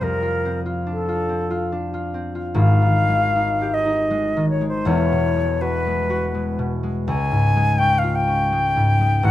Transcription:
Already playing: harp C4 F4
0.01 harp F2, flute A#4
0.22 harp F4
0.45 harp C4
0.66 harp F4
0.87 harp D4
0.91 flute A4
1.09 harp F4
1.29 harp C4
1.50 harp F4
1.72 harp D4
1.94 harp F4
2.14 harp C4
2.35 harp F4
2.54 harp G#1 G#2, flute F5
2.82 harp D#3
3.08 harp G#3
3.36 harp D#4
3.61 harp G4
3.73 flute D#5
3.86 harp D#4
4.10 harp G#3
4.37 harp D#3
4.49 flute C#5
4.61 harp G#3
4.68 flute C5
4.85 harp E1 E2, flute C#5
5.12 harp B2
5.36 harp G#3
5.61 harp F#4, flute B4
5.87 harp G#3
6.10 harp F#4
6.34 harp G#3
6.59 harp B2
6.83 harp G#3
7.07 harp C#2, flute G#5
7.31 harp G#2
7.56 harp G#3
7.78 harp C#4, flute G5
7.98 flute F5
8.04 harp F4
8.15 flute G5
8.28 harp C#4
8.52 harp G#3
8.77 harp G#2
9.01 harp G#3
9.23 harp A1, flute F#5

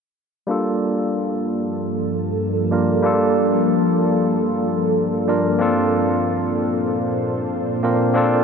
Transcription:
0.47 ambient pad G2 F3 A#3 A4, tine electric piano G3 A#3 D4 F4
0.51 tine electric piano A4
2.71 tine electric piano G3 A#3 D4 F4 A#4
3.02 tine electric piano G3 A#3 D4 F4 A4
5.27 tine electric piano G3 A#3 D4 F4 A#4
5.58 ambient pad A#2 D4 A4 C5, tine electric piano A#3 C4 D4 F4 A4
7.83 tine electric piano A#3 C4 D4 F4 A#4
8.14 tine electric piano A#3 C4 D4 F4 A4

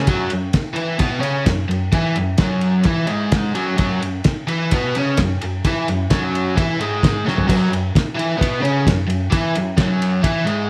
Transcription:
0.07 overdriven electric guitar F#2 F#3, kick, ride
0.30 overdriven electric guitar F#2, ride
0.53 kick, snare, ride
0.73 overdriven electric guitar E3 E4, ride
0.98 overdriven electric guitar B2 B3, kick, ride
1.20 overdriven electric guitar C#3 C#4, ride
1.45 overdriven electric guitar F#2, kick, snare, ride
1.69 overdriven electric guitar F#2, ride
1.92 overdriven electric guitar E3 E4, kick, ride
2.15 overdriven electric guitar F#2, ride
2.38 overdriven electric guitar F#2 F#3, kick, snare, ride
2.61 ride
2.83 overdriven electric guitar E3 E4, kick, ride
3.06 overdriven electric guitar G#2 G#3, ride
3.32 kick, snare, ride
3.54 overdriven electric guitar F#2 F#3, ride
3.77 overdriven electric guitar F#2 F#3, kick, ride
4.02 overdriven electric guitar F#2, ride
4.24 kick, snare, ride
4.47 overdriven electric guitar E3 E4, ride
4.71 overdriven electric guitar B2 B3, kick, ride
4.95 overdriven electric guitar C#3 C#4, ride
5.17 overdriven electric guitar F#2, kick, snare, ride
5.42 overdriven electric guitar F#2, ride
5.64 overdriven electric guitar E3 E4, kick, ride
5.88 overdriven electric guitar F#2, ride
6.10 overdriven electric guitar F#2 F#3, kick, snare, ride
6.35 ride
6.55 overdriven electric guitar E3 E4, kick, ride
6.79 overdriven electric guitar G#2 G#3, ride
7.03 kick, snare, ride
7.25 overdriven electric guitar F#2 F#3, snare
7.38 floor tom
7.47 overdriven electric guitar F#2 F#3, kick, ride, splash
7.70 overdriven electric guitar F#2, ride
7.95 kick, snare, ride
8.15 overdriven electric guitar E3 E4, ride
8.37 overdriven electric guitar B2 B3
8.41 kick, ride
8.60 overdriven electric guitar C#3 C#4
8.65 ride
8.85 overdriven electric guitar F#2, kick, snare, ride
9.07 overdriven electric guitar F#2, ride
9.30 overdriven electric guitar E3 E4, kick, ride
9.55 overdriven electric guitar F#2, ride
9.77 overdriven electric guitar F#2 F#3, kick, snare, ride
10.02 ride
10.22 overdriven electric guitar E3 E4, kick, ride
10.45 overdriven electric guitar G#2 G#3, ride

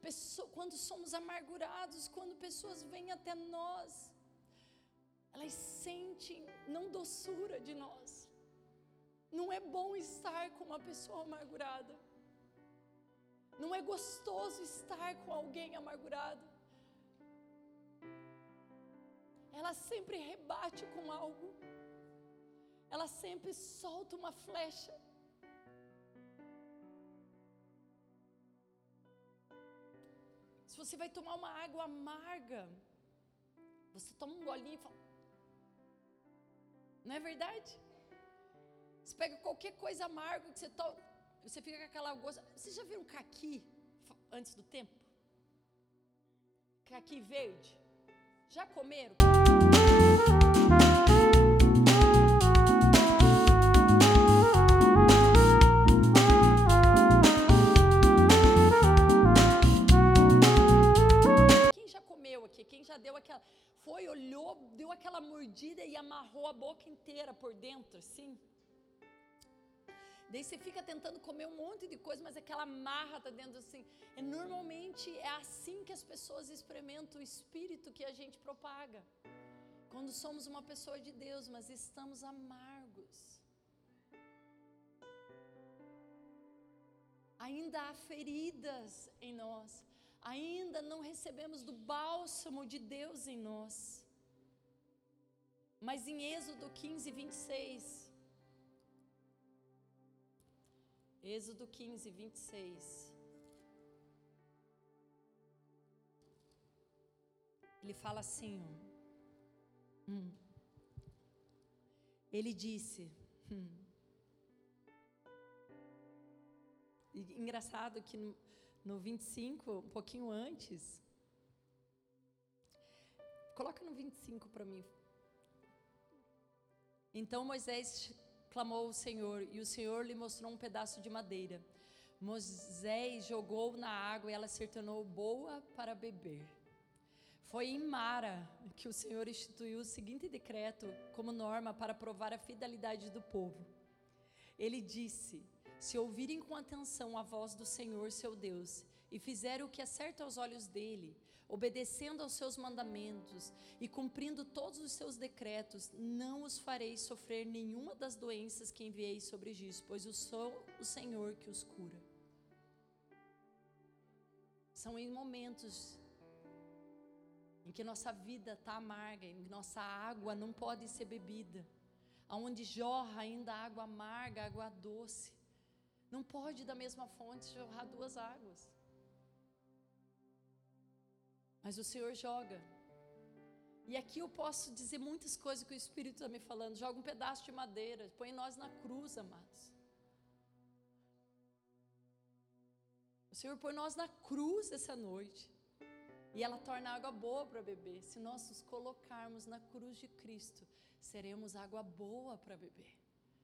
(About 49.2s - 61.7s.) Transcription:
Already playing: muted trumpet G4
49.20 fingered electric bass F1, kick
49.34 closed hi-hat
49.45 tine electric piano G3 A#3 C4 D#4 F4, kick, closed hi-hat
49.61 fingered electric bass F2, closed hi-hat
49.72 muted trumpet A4, snare, closed hi-hat
49.87 tine electric piano G3 A#3 C4 D#4 F4, kick, snare
49.99 fingered electric bass F2, open hi-hat
50.15 muted trumpet A#4, muted fingered electric bass stroke
50.26 fingered electric bass D#2, tine electric piano D#4, closed hi-hat
50.30 tine electric piano F4, muted trumpet G4
50.41 kick, closed hi-hat
50.54 tine electric piano G3 A#3 C4 D#4 F4, snare, closed hi-hat
50.69 fingered electric bass D#2, muted trumpet F4
50.79 snare, closed hi-hat
50.95 closed hi-hat
51.07 fingered electric bass B1, tine electric piano A3 B3 C#4 E4 F#4, muted trumpet A4, kick, snare, open hi-hat
51.21 muted fingered electric bass stroke, closed hi-hat
51.33 fingered electric bass B1, kick, closed hi-hat
51.60 tine electric piano A3 B3 C#4 E4 F#4, kick, closed hi-hat
51.75 fingered electric bass B2, closed hi-hat
51.86 muted trumpet G#4, snare, closed hi-hat
52.01 tine electric piano A3 B3 C#4 E4 F#4, kick, closed hi-hat
52.14 fingered electric bass B1, closed hi-hat
52.28 closed hi-hat
52.41 fingered electric bass A1, tine electric piano E4 A4, muted trumpet F#4, closed hi-hat
52.55 kick, closed hi-hat
52.67 tine electric piano A3 B3 C#4 E4 F#4, closed hi-hat
52.81 fingered electric bass B1, closed hi-hat
52.93 muted trumpet E4, snare, closed hi-hat
53.07 muted fingered electric bass stroke, closed hi-hat
53.19 fingered electric bass B2, tine electric piano A3 B3 C#4 E4 A4, muted trumpet F#4, kick, open hi-hat
53.35 muted fingered electric bass stroke
53.47 fingered electric bass G#1, kick, closed hi-hat
53.62 closed hi-hat
53.74 tine electric piano G#3 A#3 C#4 D#4 F#4, kick, closed hi-hat
53.88 fingered electric bass G#2, closed hi-hat
54.00 muted trumpet G#4, snare, closed hi-hat
54.14 tine electric piano G#3 A#3 C#4 D#4 F4, kick
54.28 fingered electric bass G#2, open hi-hat
54.42 muted trumpet A#4, muted fingered electric bass stroke
54.54 fingered electric bass F#1, tine electric piano D#4 F#4, muted trumpet F#4, closed hi-hat
54.68 kick, closed hi-hat
54.80 tine electric piano G#3 A#3 C#4 D#4 F4, closed hi-hat
54.95 fingered electric bass F#1, muted trumpet G#4
55.08 fingered electric bass G#1, snare, closed hi-hat
55.24 closed hi-hat
55.32 fingered electric bass A#1, tine electric piano G#3 A#3 C#4 D#4 F4, muted trumpet A#4, kick, open hi-hat
55.50 closed hi-hat
55.61 fingered electric bass A#1, kick, closed hi-hat
55.85 tine electric piano G#3 A#3 C4 D#4 F4, kick, closed hi-hat
56.02 fingered electric bass A#2, closed hi-hat
56.14 muted trumpet G#4, snare, closed hi-hat
56.27 tine electric piano G#3 A#3 C4 D#4 F4, kick, closed hi-hat
56.41 fingered electric bass A#1, closed hi-hat
56.57 closed hi-hat
56.67 fingered electric bass G#1, tine electric piano D#4 F4, muted trumpet F4, closed hi-hat
56.83 kick, closed hi-hat
56.94 tine electric piano G#3 A#3 C4 D#4 G4, closed hi-hat
57.10 fingered electric bass A#1, closed hi-hat
57.22 muted trumpet D#4, snare, closed hi-hat
57.37 muted fingered electric bass stroke, closed hi-hat
57.49 fingered electric bass A#2, tine electric piano G#3 A#3 C4 D#4 G#4, muted trumpet G4, kick, open hi-hat
57.64 muted fingered electric bass stroke
57.76 fingered electric bass F1, kick, closed hi-hat
57.91 closed hi-hat
58.02 tine electric piano G3 A#3 C4 D#4 F4, kick, closed hi-hat
58.17 fingered electric bass F2, closed hi-hat
58.29 muted trumpet A4, snare, closed hi-hat
58.43 tine electric piano G3 A#3 C4 D#4 F4, kick, snare
58.56 fingered electric bass F2, open hi-hat
58.71 muted trumpet A#4, muted fingered electric bass stroke
58.82 fingered electric bass D#2, tine electric piano D#4 F4, muted trumpet G4, closed hi-hat
58.97 kick, closed hi-hat
59.08 tine electric piano G3 A#3 C4 D#4 G4, closed hi-hat
59.23 fingered electric bass A1, muted trumpet F4
59.35 snare, closed hi-hat
59.50 closed hi-hat
59.62 fingered electric bass B1, tine electric piano F#3 A3 B3 C#4 E4, kick, open hi-hat
59.76 muted fingered electric bass stroke, closed hi-hat
59.88 fingered electric bass B1, muted trumpet F#4, kick, closed hi-hat
60.15 tine electric piano F#3 A3 B3 C#4 D#4, kick, closed hi-hat
60.30 fingered electric bass B2, closed hi-hat
60.42 muted trumpet G#4, snare, closed hi-hat
60.56 tine electric piano F#3 A3 B3 C#4 F#4, kick, closed hi-hat
60.68 fingered electric bass B1, closed hi-hat
60.83 closed hi-hat
60.95 fingered electric bass A1, tine electric piano C#4 F#4, muted trumpet A4, closed hi-hat
61.09 kick, closed hi-hat
61.22 tine electric piano F#3 A3 B3 C#4 D#4, closed hi-hat
61.26 muted trumpet C#5
61.37 fingered electric bass B1, closed hi-hat
61.49 snare, closed hi-hat
61.64 muted fingered electric bass stroke, closed hi-hat

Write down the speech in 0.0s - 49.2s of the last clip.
quando somos amargurados, quando pessoas vêm até nós, elas sentem não doçura de nós. Não é bom estar com uma pessoa amargurada. Não é gostoso estar com alguém amargurado. Ela sempre rebate com algo ela sempre solta uma flecha. Se você vai tomar uma água amarga, você toma um golinho e fala. Não é verdade? Você pega qualquer coisa amarga que você toma, você fica com aquela gosto. Você já viu um caqui antes do tempo? Caqui verde? Já comeram?